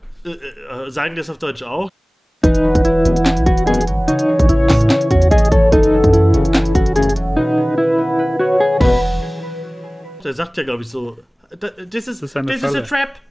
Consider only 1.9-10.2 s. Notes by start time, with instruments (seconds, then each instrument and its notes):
2.43 808-style bass E1, harp E3, clean electric guitar D#4, soft synth lead B4, kick, closed hi-hat
2.55 closed hi-hat
2.64 harp F#3
2.75 808-style bass E1, kick, closed hi-hat
2.85 clean electric guitar E4, closed hi-hat
3.05 808-style bass E1, brass ensemble G#1 F#2 B2, harp B3, closed hi-hat
3.16 closed hi-hat
3.26 harp E4, snare, clap, closed hi-hat
3.37 808-style bass B1, closed hi-hat
3.46 808-style bass E1, harp B3, clean electric guitar F#4, kick, closed hi-hat
3.58 closed hi-hat
3.67 brass ensemble G#1 F#2 B2, harp G#3, clean electric guitar G#4, closed hi-hat
3.74 closed hi-hat
3.81 closed hi-hat
3.87 808-style bass G#1, harp F#3, closed hi-hat
3.98 808-style bass E1
4.08 harp C#3, clean electric guitar D#4, soft synth lead C#5, closed hi-hat
4.19 closed hi-hat
4.29 harp E3
4.40 808-style bass A1, kick, closed hi-hat
4.49 808-style bass A1, clean electric guitar E4, closed hi-hat
4.69 808-style bass A2, harp C#4, kick, snare, clap, open hi-hat
4.81 closed hi-hat
4.90 harp C#5, snare, clap, closed hi-hat
5.01 closed hi-hat
5.11 808-style bass E2, harp C#4, clean electric guitar F#4, kick, closed hi-hat
5.22 closed hi-hat
5.31 808-style bass A1, harp A3, clean electric guitar G#4, soft synth lead D#5, kick, closed hi-hat
5.38 closed hi-hat
5.45 closed hi-hat
5.52 808-style bass A1, harp E3, clean electric guitar A4, soft synth lead C#5, kick, closed hi-hat
5.72 808-style bass F#1, harp E3, clean electric guitar D#4, soft synth lead A4, kick, closed hi-hat
5.83 closed hi-hat
5.93 harp F#3
6.04 808-style bass F#2, kick, closed hi-hat
6.13 clean electric guitar E4, closed hi-hat
6.34 808-style bass F#1, brass ensemble A1 F#2 C#3, harp C#4, closed hi-hat
6.45 closed hi-hat
6.54 harp E4, snare, clap, closed hi-hat
6.65 closed hi-hat
6.75 808-style bass F#1, harp C#4, clean electric guitar F#4, kick, closed hi-hat
6.86 closed hi-hat
6.96 brass ensemble A1 F#2 C#3, harp A3, clean electric guitar G#4, closed hi-hat
7.03 closed hi-hat
7.09 closed hi-hat
7.16 808-style bass E1, harp F#3, closed hi-hat
7.27 808-style bass F#1
7.37 harp B2, clean electric guitar D#4, soft synth lead B4
7.57 harp D#3
7.78 clean electric guitar E4
7.98 harp B3
8.19 harp B4
8.39 harp B3, clean electric guitar F#4, soft synth lead C#5
8.60 harp G#3, clean electric guitar G#4
8.77 harp E3 F#3, clean electric guitar B4, soft synth lead B4
8.81 808-style bass E1, brass ensemble G#1 F#2 B2, harp G#3, kick, crash
8.85 harp B3